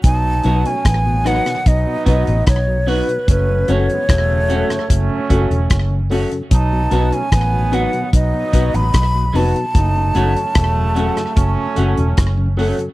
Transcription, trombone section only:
X:1
M:4/4
L:1/16
Q:1/4=74
K:Bmix
V:1 name="Trombone section"
[F,B,D]3 [F,A,C] [D,F,B,]4 [F,B,D]6 z2 | [F,A,C]3 [E,G,B,] [C,F,A,]4 [F,A,C]6 z2 | [F,B,D]3 [F,A,C] [D,F,B,]4 [F,B,D]6 z2 | [F,A,D]3 [F,A,C] [C,F,A,]4 [F,A,C]6 z2 |]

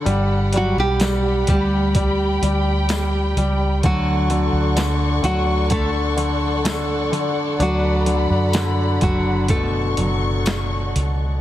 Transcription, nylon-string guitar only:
X:1
M:4/4
L:1/16
Q:1/4=64
K:D
V:1 name="Nylon-string guitar"
z2 [F,F] [G,G]3 [G,G]6 z4 | [F,F]4 z2 [F,F]2 [A,A]6 z2 | [F,F]6 [F,F]2 [A,A]6 z2 |]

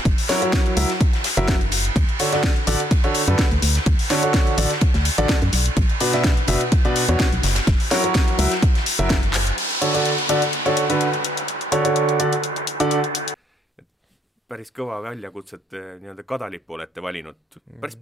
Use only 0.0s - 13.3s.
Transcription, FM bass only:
X:1
M:4/4
L:1/16
Q:"Swing 16ths" 1/4=126
K:D
V:1 name="FM bass" clef=bass
F,,, z4 z C,, z4 F,,,4 z | D,, z4 z A,,, z4 F,, z D,, D,, z | D,, z4 z A,,, z2 D,, z A,,, z F,, B,,, z | B,,, z4 z F,,, z4 E,, z B,,, F,,, z |
F,,, z4 z C,, z4 F,,,4 z | z16 | z16 |]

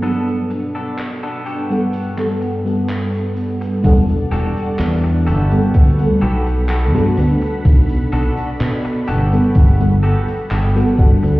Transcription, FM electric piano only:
X:1
M:4/4
L:1/16
Q:1/4=63
K:G
V:1 name="FM electric piano"
[F,B,DA] z6 [G,B,Af]2 [G,B,Af]2 [G,B,Af]4- [G,B,Af] | [G,DAf]6 z [G,B,Af]2 [G,B,Af]2 z2 [G,B,FA] [B,DA]2- | [B,DA]6 z [G,B,Af]2 [G,B,Af]2 z2 [G,B,FA] [G,DAf]2 |]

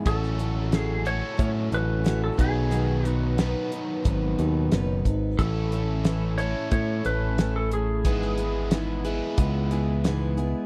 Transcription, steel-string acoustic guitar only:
X:1
M:4/4
L:1/8
Q:1/4=90
K:Alyd
V:1 name="Steel-string acoustic guitar"
[A,CFA] [CFA] [A,CFA] [CFA] [A,CFA] [CFA] [A,CFA] [F,B,DB] | [B,,D,F,B,DB] [F,B,DB] [B,,D,F,B,DB] [F,B,DB] [F,B,DB] [F,B,DB] [B,,D,F,B,DB] [F,B,DB] | [A,,E,A,CEA] [A,CEA] [A,,E,A,CEA] [A,CEA] [A,CEA] [A,CEA] [A,,E,A,CEA] [A,CE] | [G,,E,G,B,EG] [G,B,EG] [G,,E,G,B,EG] [G,B,EG] [G,B,EG] [G,B,EG] [G,,E,G,B,EG] [G,B,EG] |]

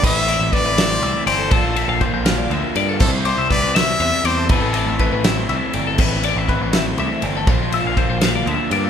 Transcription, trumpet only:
X:1
M:6/8
L:1/8
Q:3/8=81
K:Ador
V:1 name="Trumpet"
e2 d3 c | A2 z4 | A c d e2 c | A3 z3 |
z6 | z6 |]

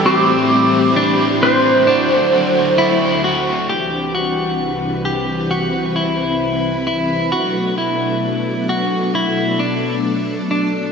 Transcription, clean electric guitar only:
X:1
M:4/4
L:1/8
Q:1/4=66
K:Clyd
V:1 name="Clean electric guitar"
C2 D C D2 E F | G F2 G F E2 E | F E2 F E D2 D |]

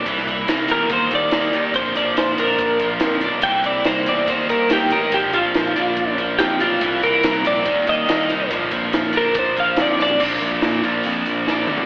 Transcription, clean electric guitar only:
X:1
M:4/4
L:1/8
Q:1/4=142
K:Bb
V:1 name="Clean electric guitar"
z3 B c d3 | c d c B4 z | g d c d c B G B | G F4 z G F- |
F B2 d2 e3 | z3 B c f d d | z8 |]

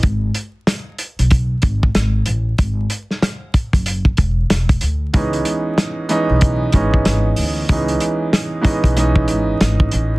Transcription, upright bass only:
X:1
M:4/4
L:1/16
Q:"Swing 16ths" 1/4=94
K:C#m
V:1 name="Upright bass" clef=bass
G,,,2 z4 z B,,,3 G,,,2 G,,,2 A,,,2 | G,,,2 z4 z F,,,3 E,,,2 E,,,2 =D,,2 | C,,2 z4 z B,,,3 G,,,2 G,,,2 =D,,2 | C,,2 z4 z B,,,3 G,,,2 G,,,2 A,,,2 |]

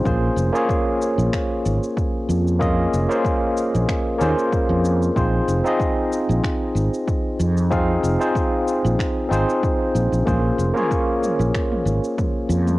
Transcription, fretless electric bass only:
X:1
M:4/4
L:1/16
Q:"Swing 16ths" 1/4=94
K:Bbm
V:1 name="Fretless electric bass" clef=bass
B,,, z F,,, z4 B,,, z2 A,,, z3 F,,2- | F,,2 F,,, z4 B,,, z2 E,, z2 F,,3 | B,,, z F,,, z4 B,,, z2 A,,, z3 F,,2- | F,,2 F,,, z4 B,,, z2 A,,, z3 B,,, B,,, |
B,,, z F,,, z4 B,,, z2 A,,, z3 F,,2 |]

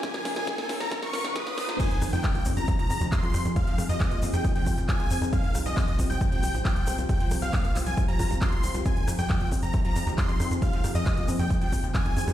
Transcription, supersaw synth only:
X:1
M:4/4
L:1/16
Q:1/4=136
K:Fm
V:1 name="Supersaw synth"
a2 z a3 z b z d'2 z e'3 z | a2 z g3 z b z b2 z c'3 z | f2 z e3 z g z g2 z a3 z | f2 z e3 z g z g2 z g3 z |
g2 z f3 z a z b2 z c'3 z | a2 z g3 z b z b2 z c'3 z | f2 z e3 z g z g2 z a3 z |]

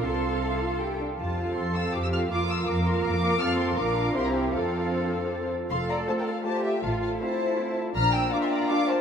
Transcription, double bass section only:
X:1
M:3/4
L:1/8
Q:1/4=160
K:F
V:1 name="Double bass section" clef=bass
C,,4- C,, z | F,,2 F,,2 F,,2 | F,,2 F,,2 F,,2 | F,,2 B,,,2 C,,2 |
F,,4- F,, z | F,,,2 z4 | A,,,2 z4 | B,,,2 z4 |]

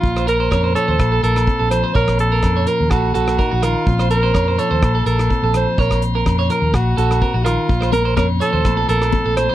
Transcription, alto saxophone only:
X:1
M:4/4
L:1/8
Q:"Swing 16ths" 1/4=125
K:Bbm
V:1 name="Alto saxophone"
F B2 =A2 A2 c | B =A2 B G G2 F- | F B2 =A2 A2 c | B z2 B G G2 F- |
F B B =A2 A2 c |]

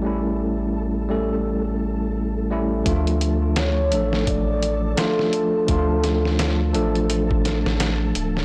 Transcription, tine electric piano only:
X:1
M:4/4
L:1/8
Q:"Swing 16ths" 1/4=85
K:Dm
V:1 name="Tine electric piano"
[G,A,^CE]3 [G,A,CA] z3 [G,A,CE] | [F,A,DF]3 [F,A,DA]3 [F,A,DF]2 | [F,A,DF]3 [F,A,DA] z4 |]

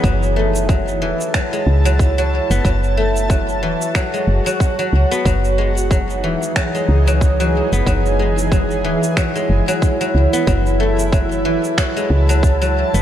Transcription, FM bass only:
X:1
M:4/4
L:1/16
Q:"Swing 16ths" 1/4=92
K:F#dor
V:1 name="FM bass" clef=bass
F,,,6 E,,, z3 C,,4 z F,,, | F,,,6 E,,, z3 F,,, z3 C,, z | F,,,6 E,,, z3 C,,4 z F,,, | F,,,6 E,,, z3 F,,, z3 C,, z |
F,,,6 E,,, z3 C,,4 z F,,, |]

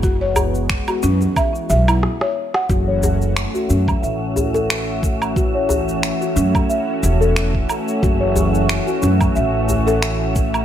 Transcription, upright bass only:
X:1
M:4/4
L:1/8
Q:"Swing 16ths" 1/4=90
K:F#m
V:1 name="Upright bass" clef=bass
F,,,2 z F,, z B,,, z2 | F,,,2 z F,, A,,,4- | A,,,2 z F,, z E,,,2 z | F,,,2 z F,, A,,,4 |]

